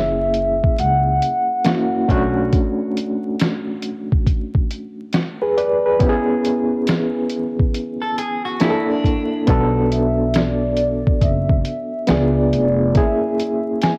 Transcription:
Already playing: upright bass F#1, reed electric piano A#3 C#4 E4 G#4, vibraphone E5
0.34 closed hi-hat
0.64 kick
0.79 upright bass C#2, vibraphone F#5, closed hi-hat
1.22 closed hi-hat
1.65 reed electric piano A#3 C#4 E4 F#4, snare, closed hi-hat
2.08 upright bass B1, reed electric piano A3 C#4 D4 F#4, kick, closed hi-hat
2.53 kick, closed hi-hat
2.97 closed hi-hat
3.40 snare, closed hi-hat
3.82 closed hi-hat
4.12 kick
4.26 kick, closed hi-hat
4.55 kick
4.71 closed hi-hat
5.13 snare, closed hi-hat
5.42 reed electric piano G#4 B4
5.58 reed electric piano B4 D5, closed hi-hat
5.86 reed electric piano G#4 B4
5.99 reed electric piano B3 C#4 E4 G4, kick, closed hi-hat
6.09 reed electric piano G#4
6.45 closed hi-hat
6.87 snare, closed hi-hat
7.30 closed hi-hat
7.60 kick
7.74 closed hi-hat
8.02 clean electric guitar A4
8.18 clean electric guitar G#4, closed hi-hat
8.45 clean electric guitar F#4
8.60 reed electric piano A#3 D4 E4 G#4, clean electric guitar E4, snare, closed hi-hat
8.70 reed electric piano A4
8.89 clean electric guitar D4
9.04 kick, closed hi-hat
9.47 upright bass B1, reed electric piano B3 D4 F#4 A4, kick, closed hi-hat
9.92 vibraphone E5, closed hi-hat
10.34 vibraphone D5, snare, closed hi-hat
10.77 closed hi-hat
11.07 kick
11.21 upright bass F#1, vibraphone E5, kick, closed hi-hat
11.50 kick
11.65 closed hi-hat
12.07 upright bass C#2, reed electric piano B3 D4 F4 G#4, vibraphone D5, snare, closed hi-hat
12.53 upright bass F1, closed hi-hat
12.94 reed electric piano A#3 C#4 E4 G#4, vibraphone E5, kick, closed hi-hat
13.39 closed hi-hat
13.82 vibraphone G#5, snare, closed hi-hat

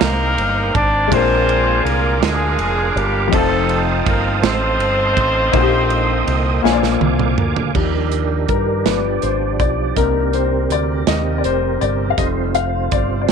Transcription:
Already playing: upright piano G#2 G#3 C4 D#4 C5 G5, horn section A#3 D#4 G4 A#4, tonewheel organ C5 G5
0.01 fingered electric bass C2, snare, ride
0.38 fingered electric bass G1, ride
0.75 fingered electric bass G#1, horn section D4 D5, kick, ride
1.08 upright piano A#2 G#3 A#3 D4, horn section C4 C5, tonewheel organ A#4 F5 D6
1.12 fingered electric bass A#1, upright piano F4 A#4, horn section F4 G#4, kick, ride
1.49 ride
1.84 fingered electric bass C2, horn section A#3 A#4, ride
2.21 fingered electric bass D2, horn section G#3 D4 F4 G#4, snare, ride
2.58 fingered electric bass F1, ride
2.95 fingered electric bass G1, horn section G3 G4, ride
3.28 upright piano F3 C4 D#4
3.33 fingered electric bass F1, horn section A3 C4 D#4 A4, upright piano F4 C5, tonewheel organ C5 A5 D#6, kick, ride
3.69 ride
4.06 fingered electric bass G1, horn section A#3 A#4, kick, ride
4.42 fingered electric bass A1, horn section C4 D#4 A4 C5, snare, ride
4.79 fingered electric bass G1, ride
5.17 fingered electric bass A1, kick, ride
5.52 fingered electric bass A#1, upright piano A#2 A#3 D#4 F#4, tonewheel organ A#3 D#5 G5, kick, ride
5.62 upright piano G4
5.90 ride
6.27 fingered electric bass C2, ride
6.62 fingered electric bass A#1, upright piano A#2 A#3 F4 C#5 G#5, tonewheel organ F5 G#5 D6, snare
6.73 upright piano D5
6.83 snare
7.01 fingered electric bass C2, high tom
7.19 mid tom
7.37 fingered electric bass D2, mid tom
7.56 floor tom
7.75 fingered electric bass D#2, tonewheel organ D#3 D4 G4 A#4, upright piano F3 G3 D4, kick, crash
8.12 closed hi-hat
8.49 fingered electric bass G2, upright piano A#4, kick, closed hi-hat
8.85 fingered electric bass G1, upright piano F3 B3 D4 B4, tonewheel organ F3 D4 D5, snare, closed hi-hat
9.22 fingered electric bass G#1, upright piano C5, closed hi-hat
9.59 fingered electric bass B1, upright piano D5, kick, closed hi-hat
9.96 fingered electric bass C2, tonewheel organ C3 C4 A#4, upright piano A#3 D4 D#4 A#4, kick, closed hi-hat
10.33 upright piano C5, closed hi-hat
10.70 fingered electric bass D2, upright piano D5, closed hi-hat
11.07 fingered electric bass D#2, upright piano D#5, snare, closed hi-hat
11.38 upright piano D5
11.44 fingered electric bass F1, upright piano C5, closed hi-hat
11.81 fingered electric bass G1, upright piano D5, closed hi-hat
12.10 upright piano F5
12.17 fingered electric bass F1, upright piano G3 A3 D#4 D#5, tonewheel organ C4 F4 C5, kick, closed hi-hat
12.55 upright piano F5, closed hi-hat
12.92 fingered electric bass G1, upright piano D5, kick, closed hi-hat
13.22 upright piano D5
13.29 closed hi-hat

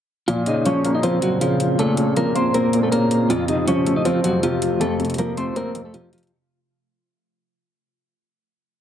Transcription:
0.28 ambient pad A#2 C#3 C4 F4, grand piano A#2, clean electric guitar F3 F4, closed hi-hat
0.46 grand piano C#3, clean electric guitar D#4 D#5, closed hi-hat
0.66 grand piano F3, clean electric guitar C#4 C#5, closed hi-hat
0.85 grand piano A#3, closed hi-hat
0.95 clean electric guitar D#4 D#5
1.03 clean electric guitar F3 F4, grand piano C4, closed hi-hat
1.22 grand piano A#2, clean electric guitar F#3 F#4, closed hi-hat
1.41 grand piano C#3, clean electric guitar F3 F4, closed hi-hat
1.60 closed hi-hat
1.78 grand piano A#2, clean electric guitar A3 A4, closed hi-hat
1.97 grand piano C#3, closed hi-hat
2.16 grand piano F3, clean electric guitar A#3 A#4, closed hi-hat
2.35 grand piano A#3, clean electric guitar C4 C5, closed hi-hat
2.54 clean electric guitar A#3 A#4, grand piano C4, closed hi-hat
2.73 grand piano A#2, closed hi-hat
2.83 clean electric guitar A3 A4
2.92 grand piano C#3, clean electric guitar A#3 A#4, closed hi-hat
3.11 closed hi-hat
3.30 grand piano F2, ambient pad C3 F3 A3, clean electric guitar F3 F4, closed hi-hat
3.48 grand piano C3, clean electric guitar D#4 D#5, closed hi-hat
3.67 grand piano F3, clean electric guitar C#4 C#5, closed hi-hat
3.86 grand piano A3, closed hi-hat
3.96 clean electric guitar D#4 D#5
4.05 clean electric guitar F3 F4, grand piano C4, closed hi-hat
4.24 grand piano F2, clean electric guitar F#3 F#4, closed hi-hat
4.43 grand piano C3, clean electric guitar F3 F4, closed hi-hat
4.62 closed hi-hat
4.80 grand piano F2, clean electric guitar A3 A4, closed hi-hat
5.00 grand piano C3, closed hi-hat
5.05 closed hi-hat
5.10 closed hi-hat
5.14 closed hi-hat
5.18 grand piano F3, clean electric guitar A#3 A#4, closed hi-hat
5.37 grand piano A3, clean electric guitar C4 C5, closed hi-hat
5.56 clean electric guitar A#3 A#4, grand piano C4, closed hi-hat
5.75 grand piano F2, closed hi-hat
5.85 clean electric guitar A3 A4
5.94 grand piano C3, clean electric guitar F3 F4, closed hi-hat
6.13 clean electric guitar F3 F4, closed hi-hat
6.18 closed hi-hat
6.23 closed hi-hat
6.27 closed hi-hat

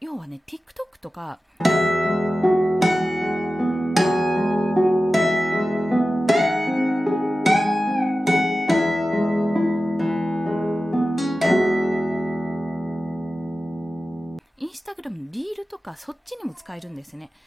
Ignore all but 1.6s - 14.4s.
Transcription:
1.65 nylon-string guitar E2 F#4, steel-string acoustic guitar E5
2.05 nylon-string guitar G#3
2.43 nylon-string guitar F#4
2.81 nylon-string guitar E3, steel-string acoustic guitar F#5
3.21 nylon-string guitar G#3
3.59 nylon-string guitar B3
3.96 nylon-string guitar E2 F#4, steel-string acoustic guitar G#5
4.36 nylon-string guitar G#3
4.76 nylon-string guitar F#4
5.14 nylon-string guitar E3, steel-string acoustic guitar E5
5.52 nylon-string guitar G#3
5.91 nylon-string guitar B3
6.28 nylon-string guitar D#3 G#4, steel-string acoustic guitar F#5
6.67 nylon-string guitar C4
7.06 nylon-string guitar G#4
7.46 nylon-string guitar G#3, steel-string acoustic guitar G#5
7.87 nylon-string guitar C4
8.02 steel-string acoustic guitar F#5
8.27 nylon-string guitar G#4, steel-string acoustic guitar F#5
8.68 nylon-string guitar E2 E4, steel-string acoustic guitar E5
9.12 nylon-string guitar G#3
9.55 nylon-string guitar E4
9.99 nylon-string guitar E3
10.46 nylon-string guitar G#3
10.93 nylon-string guitar B3
11.18 nylon-string guitar C#4
11.41 nylon-string guitar E2, steel-string acoustic guitar E5
11.45 nylon-string guitar E3 G#3 B3
11.51 nylon-string guitar F#4

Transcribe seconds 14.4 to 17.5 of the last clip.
インスタグラムのリールとかそっちにも使えるんですね。